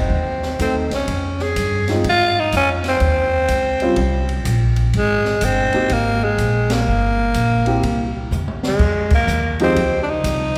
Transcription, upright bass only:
0.09 0.57 D#2 medium
0.59 0.73 E2 medium
0.73 0.89 D#2 medium
0.90 1.06 C2 medium
1.08 1.55 F2 medium
1.56 2.03 G2 medium
2.05 2.51 G#2 medium
2.52 3.00 F2 medium
3.01 3.48 D#2 medium
3.49 3.96 C#2 medium
3.97 4.44 C2 medium
4.45 4.92 A#1 medium
4.94 5.41 G#1 medium
5.42 5.71 G1 medium
5.74 muted upright bass stroke soft
5.90 6.37 G#1 medium
6.38 6.85 A#1 medium
6.87 7.34 G1 medium
7.35 7.82 A#1 medium
7.83 8.30 C2 medium
8.31 8.78 E2 medium
8.79 9.26 F2 medium
9.27 9.74 D#2 medium
9.76 10.23 C#2 medium
10.24 10.57 C2 loud

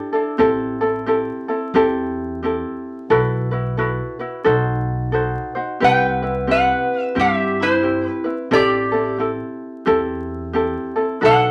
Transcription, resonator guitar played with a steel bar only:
5.84 6.47 B4 medium
5.84 6.51 G5 loud
6.51 7.14 B4 medium
6.51 7.02 F#5 medium
7.02 7.20 E5 medium
7.20 7.57 G4 medium
7.20 7.62 E5 medium
7.62 8.24 E4 medium
7.62 8.06 C5 medium
8.06 8.24 B4 medium
8.53 9.17 G4 medium
8.53 9.16 D5 loud
11.25 11.50 A4 medium
11.25 11.50 F#5 loud

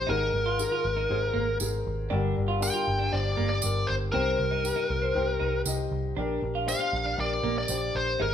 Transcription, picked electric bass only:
0.09 0.29 G#1 loud
0.34 0.65 G#1 medium
0.85 1.05 G#1 medium
1.10 1.31 G#1 loud
1.36 1.56 G#1 medium
1.61 1.81 G#1 loud
1.87 2.07 G#1 medium
2.12 2.33 G1 loud
2.38 2.68 G1 medium
2.88 3.08 G1 medium
3.13 3.34 G1 loud
3.39 3.59 G1 medium
3.64 3.84 G1 medium
3.90 4.10 G1 medium
4.15 4.35 C2 loud
4.40 4.71 C2 medium
4.90 5.11 C2 medium
5.16 5.36 C2 loud
5.41 5.62 C2 medium
5.66 5.87 C2 medium
5.92 6.12 C2 medium
6.17 6.38 A#1 loud
6.42 6.74 A#1 loud
6.93 7.14 A#1 medium
7.18 7.39 A#1 loud
7.43 7.64 A#1 medium
7.69 7.90 A#1 medium
7.95 8.15 A#1 medium
8.21 8.34 G#1 loud

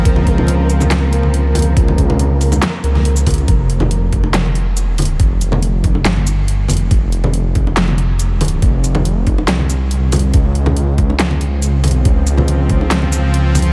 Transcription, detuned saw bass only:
0.05 0.47 C#2 loud
0.48 1.32 C#2 loud
1.34 2.18 C#2 loud
2.19 2.61 C#2 loud
2.84 3.47 C#2 loud
3.48 4.32 F1 medium
4.34 5.18 F1 loud
5.20 6.04 F1 loud
6.05 6.68 G1 loud
6.70 6.89 F1 loud
6.91 7.75 F1 loud
7.76 8.61 F1 loud
8.62 9.46 F1 loud
9.48 10.32 C2 loud
10.34 11.18 C#2 medium
11.19 11.78 C#2 loud
11.78 12.04 C2 loud
12.05 12.89 C#2 medium
12.91 13.54 C#2 loud
13.55 13.72 C#2 loud

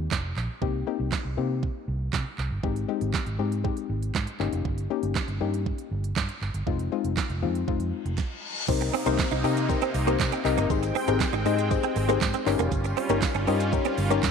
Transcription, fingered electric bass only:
0.11 0.31 F1 medium
0.37 0.47 A#1 medium
0.62 0.82 C2 loud
1.00 1.10 C2 medium
1.25 1.35 C2 medium
1.37 1.68 C3 medium
1.88 2.08 C2 medium
2.13 2.23 C3 medium
2.38 2.48 C2 medium
2.51 2.61 G1 medium
2.63 2.84 G#1 loud
3.01 3.11 G#1 medium
3.26 3.36 G#1 medium
3.39 3.69 G#2 medium
3.89 4.10 G#1 medium
4.15 4.25 G#2 loud
4.40 4.50 G1 medium
4.52 4.62 F1 medium
4.65 4.85 G1 loud
5.03 5.13 G1 medium
5.28 5.38 G1 medium
5.41 5.71 G2 medium
5.91 6.11 G1 medium
6.16 6.26 G2 medium
6.42 6.52 G1 medium
6.54 6.64 G1 medium
6.67 6.87 F1 loud
7.04 7.15 F1 medium
7.30 7.44 F1 loud
7.42 7.62 F2 medium
7.68 7.78 F1 medium
7.80 7.90 F2 medium
8.05 8.15 F1 medium
8.68 8.88 C2 loud
9.06 9.16 C2 loud
9.31 9.41 C2 medium
9.44 9.74 C3 loud
9.94 10.15 C2 loud
10.20 10.30 C3 loud
10.45 10.55 C2 medium
10.57 10.68 G1 medium
10.70 10.90 G#1 loud
11.08 11.18 G#1 loud
11.33 11.43 G#1 loud
11.46 11.76 G#2 loud
11.96 12.16 G#1 medium
12.21 12.31 G#2 loud
12.46 12.57 G1 loud
12.59 12.69 F1 medium
12.72 12.92 G1 loud
13.09 13.20 G1 loud
13.35 13.45 G1 loud
13.47 13.78 G2 loud
13.98 14.18 G1 loud
14.23 14.31 G2 loud

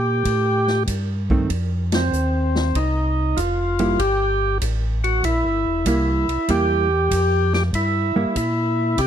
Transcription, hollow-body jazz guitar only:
1.31 1.49 D#3 medium
1.31 1.49 A3 medium
1.31 1.49 C4 medium
3.80 3.98 G3 medium
3.80 3.98 A#3 medium
3.80 3.98 E4 medium
5.86 6.25 G3 medium
5.86 6.25 A#3 medium
5.86 6.25 E4 medium
6.49 6.87 G3 soft
6.49 6.88 A#3 medium
6.49 6.88 E4 medium
8.16 8.34 G3 medium
8.16 8.34 A#3 medium
8.16 8.34 E4 medium

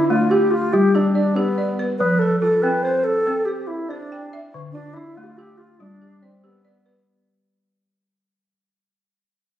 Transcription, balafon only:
0.00 0.52 D4 medium
0.00 0.31 F4 medium
0.10 0.52 A3 medium
0.31 0.94 G4 medium
0.74 1.16 G3 medium
0.95 1.35 G4 medium
1.15 1.57 D5 medium
1.36 1.79 G4 medium
1.58 2.21 D5 medium
1.79 2.21 B4 medium
2.00 2.43 F3 medium
2.22 2.85 A4 medium
2.42 3.06 F4 medium
2.63 3.06 C4 medium
2.85 3.48 B4 medium
3.27 3.69 C4 medium
3.48 3.89 C5 medium
3.90 4.33 C5 medium
4.12 4.75 G5 medium
4.33 4.75 E5 medium
4.54 4.96 D3 medium
4.75 5.38 F4 medium
4.97 5.60 D4 medium
5.17 5.60 A3 medium
5.39 6.00 G4 medium
5.80 6.23 G3 medium
6.02 6.43 G4 medium
6.23 6.63 D5 medium
6.44 6.86 G4 medium
6.65 7.28 D5 medium
6.86 7.28 B4 medium

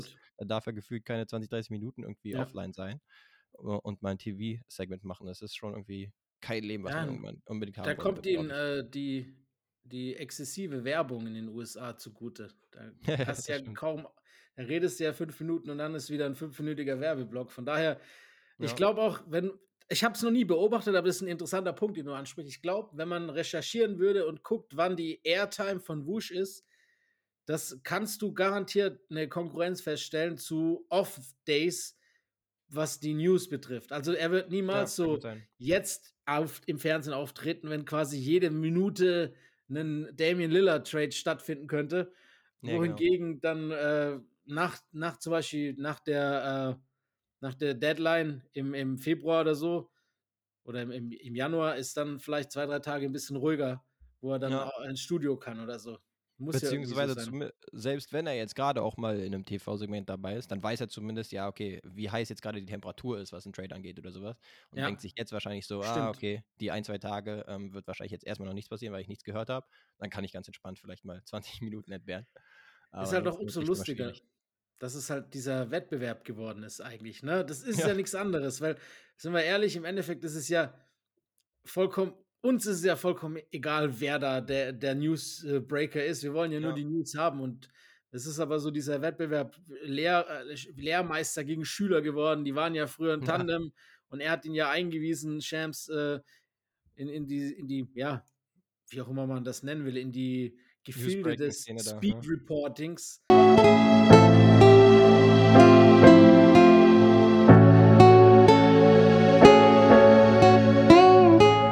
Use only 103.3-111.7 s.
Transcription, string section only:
103.30 111.72 A2 soft
103.30 111.72 A3 soft
103.30 104.07 C#4 soft
103.30 104.07 E4 soft
103.30 107.46 E5 medium
104.10 107.46 C4 medium
104.10 107.46 G4 soft
107.48 111.72 C#4 medium
107.48 111.72 F#4 medium
107.48 111.72 C#5 medium

